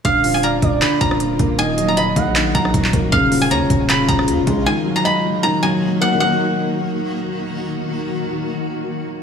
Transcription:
<<
  \new Staff \with { instrumentName = "Guzheng" } { \time 4/4 \key ees \minor \tempo 4 = 156 f''8. aes''16 bes''4 ces'''8 bes''4. | aes''8. bes''16 ces'''4 r8 bes''4. | f''8. aes''16 bes''4 ces'''8 bes''4. | aes''8. bes''16 ces'''4 bes''8 aes''4 ges''8 |
ges''2. r4 | r1 | }
  \new Staff \with { instrumentName = "Soft synth lead" } { \time 4/4 \key ees \minor f''4. d''4. r4 | ees''4. ges''4. r4 | r1 | r1 |
r1 | r1 | }
  \new Staff \with { instrumentName = "Ambient pad" } { \time 4/4 \key ees \minor << { <d f'>1 | <ees ges'>1 | <des f'>1 | <ees ges'>1 |
<ees bes ges'>1~ | <ees bes ges'>1 | } \\ { bes1~ | bes1 | aes1 | bes1 |
r1 | r1 | } >> }
  \new Staff \with { instrumentName = "Grand piano" } { \clef bass \time 4/4 \key ees \minor d8 f8 d''4 d8 f4 bes8 | ees8 ges8 ees''4 ees8 ges4 bes8 | des8 f8 des''4 des8 f4 aes8 | ees8 ges8 ees''4 ees8 ges4 bes8 |
<ees ges bes ees'>1~ | <ees ges bes ees'>1 | }
  \new Staff \with { instrumentName = "808-style bass" } { \clef bass \time 4/4 \key ees \minor ees,,4. ees,,8 r8 ees,,4 ees,,8~ | ees,,4. bes,,4 bes,,8 ees,,8 ees,,8 | ees,,4 ees,16 ees,,16 ees,,4 ees,,8 ees,16 ees,,16 bes,,8 | r1 |
r1 | r1 | }
  \new DrumStaff \with { instrumentName = "Drums" } \drummode { \time 4/4 <hh bd>8 hho8 hh8 <hh bd>8 <hc hh ss>8 <hh bd>16 ss16 hh8 <hh bd>8 | hh8 hh8 hh8 <hh bd>8 <hc hh ss>8 <hh bd>16 ss16 <hh bd>16 hc16 <hh bd>8 | <hh bd>8 hho8 hh8 <hh bd>8 <hc hh ss>8 <hh bd>16 ss16 hh8 <hh bd>8 | r4 r4 r4 r4 |
r4 r4 r4 r4 | r4 r4 r4 r4 | }
>>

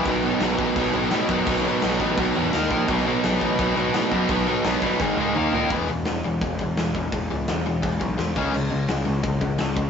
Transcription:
<<
  \new Staff \with { instrumentName = "Overdriven electric guitar" } { \clef bass \time 4/4 \key e \major \tempo 4 = 170 <b, dis fis b dis'>8 <b, dis fis b dis'>8 <b, dis fis b dis'>8 <b, dis fis b dis'>8 <b, dis fis b dis'>8 <b, dis fis b dis'>8 <b, dis fis b dis'>8 <b, dis fis b dis'>8 | <b, dis fis b dis'>8 <b, dis fis b dis'>8 <b, dis fis b dis'>8 <b, dis fis b dis'>8 <b, dis fis b dis'>8 <b, dis fis b dis'>8 <dis ais dis' ais'>8 <dis ais dis' ais'>8 | <b, fis b dis'>8 <b, fis b dis'>8 <b, fis b dis'>8 <b, fis b dis'>8 <b, fis b dis'>8 <b, fis b dis'>8 <b, fis b dis'>8 <b, fis b dis'>8 | <b, fis b dis'>8 <b, fis b dis'>8 <b, fis b dis'>8 <b, fis b dis'>8 <gis, dis gis dis'>8 <gis, dis gis dis'>8 <dis ais dis' ais'>8 <dis ais dis' ais'>8 |
<e gis b>8 <e gis>8 <e gis>8 <e gis>8 <e gis>8 <e gis>8 <e gis>8 <e gis>8 | <e gis>8 <e gis>8 <e gis>8 <e gis>8 <e gis>8 <e gis>8 <e gis>8 <cis gis cis'>8 | <cis gis>8 <cis gis>8 <cis gis>8 <cis gis>8 <cis gis>8 <cis gis>8 <cis gis>8 <cis gis>8 | }
  \new Staff \with { instrumentName = "Overdriven electric guitar" } { \clef bass \time 4/4 \key e \major <b, fis b>8 <b, fis b>8 <b, fis b>8 <b, fis b>8 <b, fis b>8 <b, fis b>8 <b, fis b>8 <b, fis b>8 | <b, fis b>8 <b, fis b>8 <b, fis b>8 <b, fis b>8 <b, fis b>8 <b, fis b>8 <dis ais dis'>8 <dis ais dis'>8 | <b, fis b>8 <b, fis b>8 <b, fis b>8 <b, fis b>8 <b, fis b>8 <b, fis b>8 <b, fis b>8 <b, fis b>8 | <b, fis b>8 <b, fis b>8 <b, fis b>8 <b, fis b>8 <gis, dis gis>8 <gis, dis gis>8 <dis ais dis'>8 <dis ais dis'>8 |
r1 | r1 | r1 | }
  \new Staff \with { instrumentName = "Picked electric bass" } { \clef bass \time 4/4 \key e \major b,,4 b,,8 a,,8 b,,8 b,,8 a,8 fis,8 | b,,4 b,,8 a,,8 b,,8 e,8 dis,8 ais,,8 | b,,4 b,,8 a,,8 b,,8 b,,8 a,8 fis,8 | b,,4 b,,8 g,,8 gis,,8 cis,8 dis,8 ais,8 |
e,,8 e,,8 e,,8 e,,8 e,,8 e,,8 e,,8 e,,8 | e,,8 cis,8 e,,8 e,,8 e,,8 b,,8 e,,8 cis,8 | cis,8 cis,8 cis,8 cis,8 cis,8 cis,8 cis,8 cis,8 | }
  \new DrumStaff \with { instrumentName = "Drums" } \drummode { \time 4/4 <cymc bd>8 cymc8 <cymc sn>8 <cymc bd>8 <cymc bd>8 cymc8 <cymc sn>8 <cymc bd>8 | <cymc bd>8 cymc8 <cymc sn>8 <cymc bd>8 <cymc bd>8 cymc8 <cymc sn>8 <cymc bd>8 | <cymc bd>8 cymc8 <cymc sn>8 <cymc bd>8 <cymc bd>8 cymc8 <cymc sn>8 <cymc bd>8 | <cymc bd>8 cymc8 <cymc sn>8 <cymc bd>8 <bd sn>4 toml8 tomfh8 |
<hho bd>8 hho8 <hho sn>8 hho8 <hho bd>8 <hho bd>8 <hho sn>8 <hho bd>8 | <hho bd>8 hho8 <hho sn>8 hho8 <hho bd>8 <hho bd>8 <hho sn>8 <hho bd>8 | cymc8 hho8 <hho sn>8 hho8 <hho bd>8 <hho bd>8 <hho sn>8 <hho bd>8 | }
>>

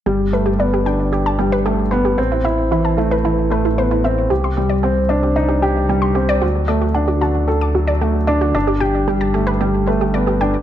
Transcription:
<<
  \new Staff \with { instrumentName = "Synth arpeggio sound" } { \time 4/4 \key g \major \tempo 4 = 113 g'16 r16 b'16 g'16 d''16 g'16 g''16 r16 g'16 a''16 g'16 b'16 g'16 r16 b'16 g'16 | c''16 e'16 e''16 r16 e'16 a''16 e'16 b'16 e'16 r16 b'16 e'16 c''16 e'16 e''16 r16 | g'16 c'''16 g'16 d''16 g'16 r16 d''16 g'16 ees''16 g'16 g''16 r16 g'16 c'''16 g'16 d''16 | fis'16 r16 d''16 fis'16 fis''16 fis'16 a''16 r16 fis'16 d'''16 fis'16 d''16 fis'16 r16 d''16 fis'16 |
d''16 g'16 g''16 r16 g'16 a''16 g'16 b'16 g'16 r16 b'16 g'16 d''16 g'16 g''16 r16 | }
  \new Staff \with { instrumentName = "Upright piano" } { \time 4/4 \key g \major g8 a8 b8 d'8 g'8 g8 a8 b8 | c'8 e'8 e8 a8 e8 a8 b8 c'8 | g'8 g8 c'8 d'8 ees'8 g'8 g8 c'8 | fis8 a8 d'8 fis'8 a'8 fis8 a8 d'8 |
d'8 g'8 g8 a8 g8 a8 b8 d'8 | }
  \new Staff \with { instrumentName = "Detuned saw bass" } { \clef bass \time 4/4 \key g \major g,,1 | a,,1 | c,1 | d,1 |
g,,1 | }
>>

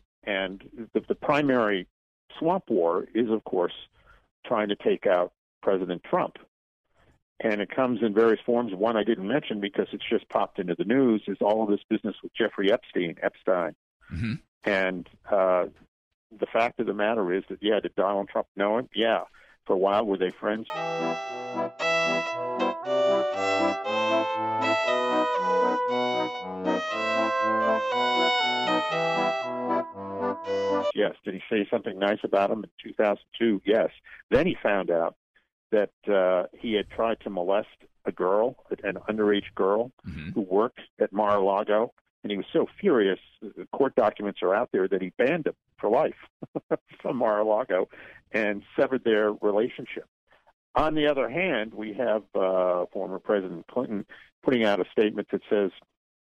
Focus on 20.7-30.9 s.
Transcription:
<<
  \new Staff \with { instrumentName = "Fiddle" } { \time 2/4 \key e \minor \tempo 4 = 118 e''4. r8 | e''4 r8 c''8 | d''4 e''8. r16 | c''4 r8 e''8 |
dis''4 b'8. r16 | fis''4 r8 dis''8 | e''4 r16. d''32 c''8 | fis''4. dis''8 |
e''4 r4 | \key g \major r4 b'8. d''16 | }
  \new Staff \with { instrumentName = "Muted trumpet" } { \time 2/4 \key e \minor g'4. r8 | e'2 | fis'4 g'4 | a'2 |
b'2~ | b'4. r8 | c''2 | b'4 a'4 |
g'4 e'4 | \key g \major e'2 | }
  \new Staff \with { instrumentName = "Accordion" } { \time 2/4 \key e \minor << { r8 <g b e'>8 r8 <g b e'>8 | r8 <g b e'>8 r8 <g b e'>8 | r8 <g c' e'>8 r8 <g c' e'>8 | r8 <a c' e'>8 r8 <a c' e'>8 |
r8 <fis b dis'>8 r8 <fis b dis'>8 | r8 <fis b dis'>8 r8 <fis b dis'>8 | r8 <a c' e'>8 r8 <a c' e'>8 | r8 <fis b e'>8 r8 <fis b dis'>8 |
r8 <g b e'>8 r8 <g b e'>8 | \key g \major r8 <g b d'>8 r8 <g b d'>8 | } \\ { e4 b,4 | e4 b,4 | c4 g,4 | a,4 a,4 |
b,4 fis,4 | b,4 fis,4 | a,4 a,4 | b,4 b,4 |
e4 b,4 | g,4 g,4 | } >> }
>>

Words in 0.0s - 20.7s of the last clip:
and the, the primary swamp war is, of course, trying to take out President Trump. And it comes in various forms. One I didn't mention because it's just popped into the news is all of this business with Jeffrey Epstein, Epstein. Mm-hmm. And uh, the fact of the matter is that, yeah, did Donald Trump know him? Yeah. For a while, were they friends?